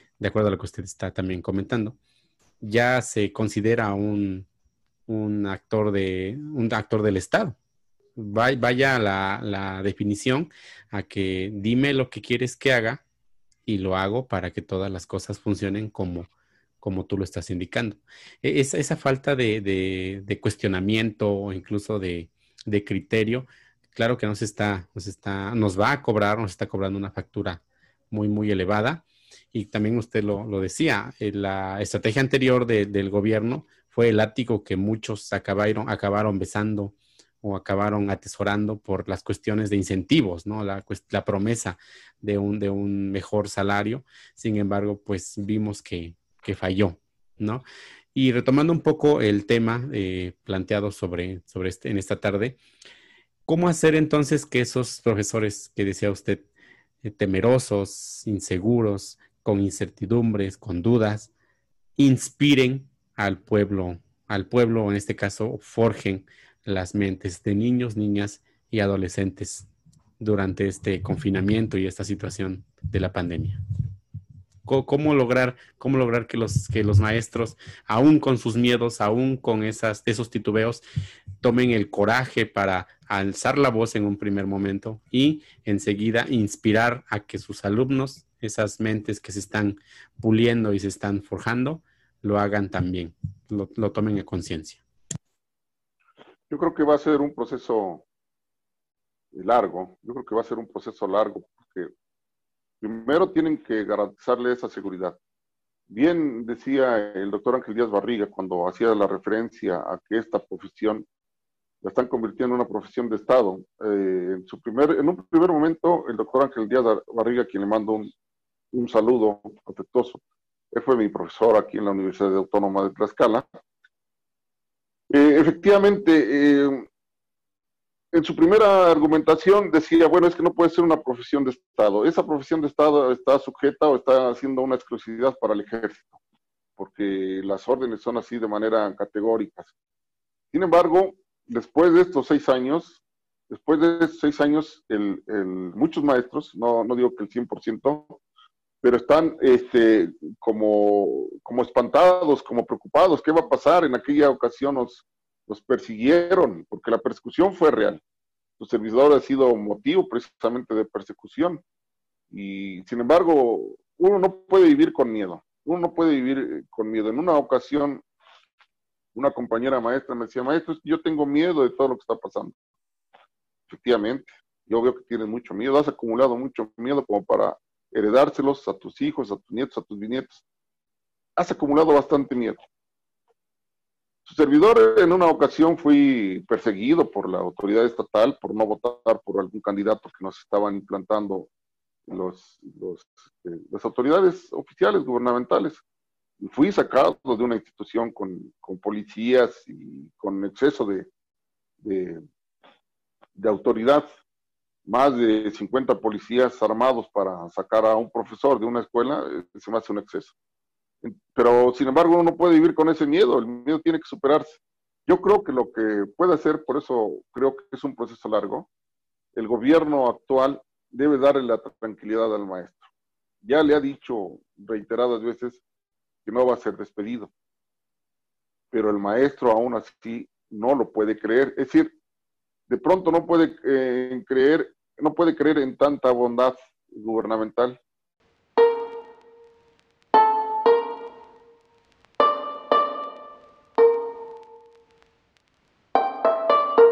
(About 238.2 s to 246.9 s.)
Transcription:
Already playing: A#4
238.57 A#4
240.14 A4
240.66 A#4
242.20 D5
242.71 D5
243.41 A#4
243.78 A#4
244.23 A4
245.95 G5
246.25 E5
246.50 D5
246.78 A#4

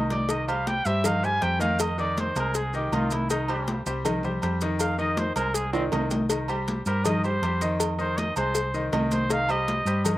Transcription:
Already playing: C2 D#3 D#4 D#5
0.10 D5, cowbell, high conga, low agogo
0.29 D#3 D#4 D#5, cowbell, high conga, low agogo, maracas
0.48 G3 G4 C5 F5, high conga, low agogo, maracas
0.67 G5, cowbell, high conga, maracas
0.85 G2 G3 G4 C5 E5, low agogo, maracas
1.04 D#3 D#4 D#5 F5, cowbell, high conga, low conga, low agogo, maracas
1.23 G3 G4 C5 G#5, high conga, maracas
1.41 F2 G3 G4 C5 G5, cowbell, high conga, low agogo, maracas
1.59 D#3 D#4 D#5 F5, cowbell, high conga, maracas
1.79 D#5, cowbell, high conga, low agogo, maracas
1.98 D#3 D#4 D5 D#5, high conga, maracas
2.17 C5, cowbell, high conga, low agogo, maracas
2.36 C2 G#3 G#4 A#4 C5, cowbell, high conga, low agogo, maracas
2.54 G#4, cowbell, high conga, maracas
2.73 D#3 D#4 G4 D#5, high conga, maracas
2.92 C2 D#3 D#4 F4 D#5, cowbell, high conga, low agogo, maracas
3.11 E4, cowbell, high conga, low agogo, maracas
3.30 D#3 D#4 D#5, cowbell, high conga, low agogo, maracas
3.48 G3 G4 C5, high conga, low agogo, maracas
3.68 cowbell, high conga, maracas
3.86 C2 G3 G4 C5, high conga, low agogo, maracas
4.05 D#3 D#4 D#5, cowbell, high conga, low conga, low agogo, maracas
4.23 G3 G4 C5, high conga, low conga, maracas
4.42 F2 G3 G4 C5, cowbell, high conga, low agogo, maracas
4.61 D#3 D#4 D#5, cowbell, maracas
4.79 F5, cowbell, high conga, low agogo, maracas
4.98 D#3 D#4 D#5, high conga, maracas
5.17 C5, cowbell, high conga, low agogo, maracas
5.36 C2 G#3 G#4 A#4 C5, cowbell, high conga, low agogo, maracas
5.54 G#4, cowbell, high conga, maracas
5.73 D#3 C4 D#4 D#5, high conga, high timbale, maracas
5.92 C2 D#3 D#4 D#5, cowbell, high conga, low timbale, low agogo, maracas
6.11 cowbell, high conga, low timbale, low agogo, maracas
6.30 D#3 D#4 D#5, cowbell, high conga, low agogo, maracas
6.48 G3 G4 C5, high conga, low agogo, maracas
6.68 cowbell, high conga, maracas
6.86 G2 G3 G4 A#4 C5, high conga, low agogo, maracas
7.05 D#3 D#4 D#5, cowbell, high conga, low conga, low agogo, maracas
7.24 G3 G4 C5, high conga, maracas
7.42 F2 G3 G4 C5, cowbell, high conga, low agogo, maracas
7.61 D#3 D#4 D#5, cowbell, maracas
7.80 cowbell, high conga, low agogo, maracas
7.98 D#3 D#4 C5 D#5, high conga, maracas
8.18 D#5, cowbell, high conga, low agogo, maracas
8.36 C2 G#3 G#4 C5, cowbell, high conga, low agogo, maracas
8.55 cowbell, high conga, maracas
8.74 D#3 D#4 D#5, high conga, maracas
8.92 C2 D#3 D#4 D#5, cowbell, high conga, low timbale, low agogo, maracas
9.11 C5, cowbell, high conga, low agogo, maracas
9.29 D#3 D#4 D#5 F5, cowbell, high conga, low agogo, maracas
9.48 G3 G4 C5 D#5, high conga, low agogo, maracas
9.68 cowbell, high conga, maracas
9.85 G2 G3 G4 C5, high conga, low agogo, maracas
10.05 D#3 D#4 D#5, cowbell, high conga, low conga, low agogo, maracas

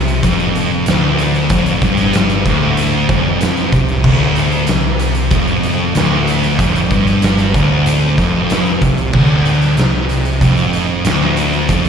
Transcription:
Already playing: C2 C3
0.08 closed hi-hat
0.23 F1 F2, kick, closed hi-hat
0.40 closed hi-hat
0.55 closed hi-hat
0.86 D1 D2, snare, closed hi-hat
1.18 closed hi-hat
1.34 snare, closed hi-hat
1.50 F1 F2, kick, closed hi-hat
1.66 closed hi-hat
1.82 G1 G2, kick, closed hi-hat
1.97 snare, closed hi-hat
2.13 snare, closed hi-hat
2.29 closed hi-hat
2.46 D1 D2, kick, closed hi-hat
2.77 closed hi-hat
3.09 F1 F2, kick, closed hi-hat
3.41 snare, closed hi-hat
3.57 closed hi-hat
3.73 C2 C3, kick, snare, closed hi-hat
3.88 snare, closed hi-hat
4.04 D1 D2, kick, crash
4.36 closed hi-hat
4.52 closed hi-hat
4.67 C2 C3, snare, closed hi-hat
4.99 closed hi-hat
5.15 closed hi-hat
5.31 F1 F2, kick, closed hi-hat
5.48 closed hi-hat
5.63 closed hi-hat
5.95 D1 D2, snare, closed hi-hat
6.27 closed hi-hat
6.43 snare, closed hi-hat
6.59 F1 F2, kick, closed hi-hat
6.76 closed hi-hat
6.90 G1 G2, kick, closed hi-hat
7.07 snare, closed hi-hat
7.22 snare, closed hi-hat
7.38 closed hi-hat
7.54 D1 D2, kick, closed hi-hat
7.86 closed hi-hat
8.18 F1 F2, kick, closed hi-hat
8.50 snare, closed hi-hat
8.65 closed hi-hat
8.81 C2 C3, kick, closed hi-hat
8.98 closed hi-hat
9.13 D1 D2, kick, crash
9.45 closed hi-hat
9.62 snare, closed hi-hat
9.77 C2 C3, snare, closed hi-hat
10.09 closed hi-hat
10.25 closed hi-hat
10.41 F1 F2, kick, closed hi-hat
10.57 closed hi-hat
10.73 closed hi-hat
11.05 D1 D2, snare, closed hi-hat
11.37 closed hi-hat
11.53 closed hi-hat
11.69 F1 F2, kick, closed hi-hat
11.85 closed hi-hat

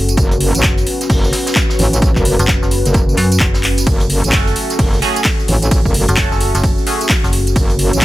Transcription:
Already playing: F#1 C#4 F#4 A4
0.09 closed hi-hat, tambourine
0.17 F#1 B4, kick, closed hi-hat, tambourine, shaker
0.31 closed hi-hat, tambourine
0.40 open hi-hat, shaker
0.55 A1, closed hi-hat, tambourine
0.63 F#1, kick, snare, clap, closed hi-hat, shaker
0.77 closed hi-hat, tambourine
0.86 open hi-hat, shaker
1.01 snare, closed hi-hat, tambourine
1.09 F#1, kick, closed hi-hat, open hi-hat, tambourine
1.24 tambourine
1.33 snare, open hi-hat, shaker
1.46 snare, closed hi-hat, tambourine, shaker
1.55 kick, snare, clap, closed hi-hat, tambourine, shaker
1.70 snare, tambourine, shaker
1.79 A1, open hi-hat, shaker
1.93 closed hi-hat, tambourine
2.02 kick, closed hi-hat, tambourine, shaker
2.16 F#1, kick, clap, tambourine
2.25 open hi-hat, shaker
2.39 F#1, closed hi-hat, tambourine
2.48 kick, snare, clap, closed hi-hat, tambourine, shaker
2.62 F#1, snare, tambourine
2.71 open hi-hat, shaker
2.85 F#1, snare, closed hi-hat, tambourine
2.94 kick, closed hi-hat, tambourine, shaker
3.09 tambourine
3.17 F#2, snare, open hi-hat, shaker
3.32 closed hi-hat, tambourine
3.40 F#1, kick, clap, closed hi-hat, shaker
3.54 snare, tambourine, shaker
3.64 clap, open hi-hat
3.78 closed hi-hat, tambourine, shaker
3.86 F#1 A4, kick, closed hi-hat, ride, shaker
4.00 closed hi-hat, tambourine
4.10 open hi-hat, shaker
4.24 A1, closed hi-hat, tambourine
4.32 F#1 A3 C#4 F#4 A4, kick, snare, clap, closed hi-hat, ride, shaker
4.47 closed hi-hat, tambourine
4.56 open hi-hat, shaker
4.70 snare, closed hi-hat, tambourine
4.79 F#1, kick, closed hi-hat, open hi-hat, ride, tambourine
4.94 tambourine
5.02 A3 C#4 F#4 G#4, snare, open hi-hat, shaker
5.16 closed hi-hat, tambourine
5.25 kick, snare, clap, closed hi-hat, ride, tambourine, shaker
5.40 tambourine
5.48 A1, open hi-hat, shaker
5.62 closed hi-hat, tambourine
5.71 kick, closed hi-hat, ride, tambourine, shaker
5.85 F#1, kick, tambourine
5.94 open hi-hat, shaker
6.08 F#1, closed hi-hat, tambourine
6.17 A3 C#4 F#4 A4, kick, snare, clap, closed hi-hat, ride, tambourine, shaker
6.32 F#1, snare, tambourine
6.40 open hi-hat, shaker
6.54 F#1, snare, closed hi-hat, tambourine
6.64 kick, closed hi-hat, ride, tambourine, shaker
6.78 tambourine
6.87 A3 C#4 F#4 G#4, open hi-hat, shaker
7.01 closed hi-hat, tambourine
7.09 kick, snare, clap, closed hi-hat, ride, shaker
7.24 F#1, closed hi-hat, tambourine
7.32 open hi-hat, shaker
7.47 closed hi-hat, tambourine
7.56 F#1 C#5, kick, closed hi-hat, ride, tambourine, shaker
7.69 closed hi-hat, tambourine
7.79 open hi-hat, shaker
7.93 A1, closed hi-hat, tambourine
8.01 clap, shaker

